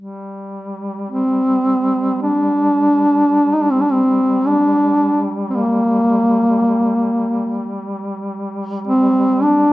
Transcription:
0.00 9.72 G3 soft
1.09 2.18 C4 medium
2.22 3.55 D4 medium
3.53 3.63 D#4 medium
3.62 3.73 D4 medium
3.71 3.82 C4 medium
3.80 3.93 D4 medium
3.92 4.48 C4 medium
4.47 5.31 D4 medium
5.50 5.58 C4 soft
5.56 7.78 A#3 medium
8.88 9.44 C4 medium
9.42 9.72 D4 loud

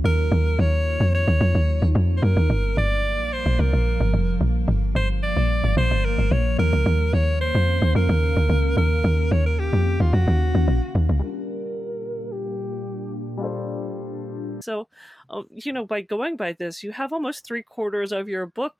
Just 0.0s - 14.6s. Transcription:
0.00 2.46 D#3 medium
0.00 2.46 F#3 medium
0.00 11.18 A#3 medium
0.00 2.46 F4 medium
0.04 0.30 D#2 medium
0.04 2.47 D#4 medium
0.04 0.62 A#4 loud
0.32 0.57 D#2 loud
0.59 0.98 D#2 loud
0.59 1.14 C#5 loud
1.00 1.26 F2 medium
1.15 1.92 C#5 loud
1.27 1.40 D#2 medium
1.41 1.54 F2 loud
1.55 1.80 D#2 medium
1.82 1.94 D#2 medium
1.95 2.21 F2 loud
2.17 2.25 C5 medium
2.22 2.36 F#2 loud
2.22 2.78 A#4 loud
2.37 2.49 D#2 medium
2.50 2.75 G1 loud
2.50 6.55 D3 medium
2.50 6.55 F3 medium
2.50 6.55 G3 medium
2.50 11.19 F5 medium
2.77 3.20 G1 loud
2.77 3.34 D5 loud
3.19 3.44 A#1 medium
3.33 3.62 C5 loud
3.46 3.58 A#1 medium
3.59 3.72 C2 medium
3.59 4.41 A#4 medium
3.73 3.99 A#1 medium
4.00 4.13 G1 medium
4.13 4.39 F1 loud
4.41 4.66 A#1 medium
4.68 4.94 G1 loud
4.95 5.34 G1 loud
4.95 5.08 C5 loud
5.23 5.74 D5 loud
5.37 5.62 A#1 medium
5.64 5.76 G1 medium
5.77 5.90 A#1 loud
5.77 6.07 C5 loud
5.91 6.17 G1 medium
6.05 6.34 A#4 loud
6.18 6.31 G1 medium
6.31 6.57 A#1 loud
6.31 6.59 C#5 loud
6.59 6.72 D#2 loud
6.59 11.18 C#3 medium
6.59 11.18 D#3 medium
6.59 11.18 C#4 medium
6.59 7.15 A#4 loud
6.73 6.85 C#2 medium
6.86 7.12 D#2 loud
7.13 7.52 D#2 loud
7.13 7.40 C#5 loud
7.41 7.92 C5 loud
7.55 7.80 F2 medium
7.82 7.94 D#2 loud
7.95 8.08 F2 loud
7.95 8.73 A#4 loud
8.09 8.35 D#2 loud
8.36 8.49 D2 medium
8.49 8.75 C#2 loud
8.77 9.02 D#2 medium
8.77 9.34 A#4 loud
9.04 9.30 D#2 loud
9.31 9.70 D#2 loud
9.31 9.46 C#5 loud
9.46 9.61 A#4 medium
9.59 10.02 G4 medium
9.73 9.99 F2 medium
10.00 10.12 D#2 medium
10.00 10.15 F4 medium
10.13 10.27 F2 loud
10.13 10.96 F#4 medium
10.27 10.53 D#2 loud
10.55 10.67 D#2 medium
10.68 10.81 A#1 medium
10.95 11.08 D#2 medium
11.09 11.22 C#2 medium
11.19 14.61 A#2 medium
11.19 13.35 G3 medium
11.19 14.61 G3 medium
11.19 14.61 A#3 medium
11.19 13.36 D4 medium
11.19 14.61 D4 medium
11.19 14.61 F4 medium
11.19 13.37 F4 medium
11.19 12.34 A#4 loud
11.26 13.38 A#4 medium
12.32 13.14 G4 medium
13.37 14.61 G3 medium
13.37 14.61 D4 medium
13.37 14.61 F4 medium
13.43 14.61 A4 medium
13.43 14.61 C5 medium

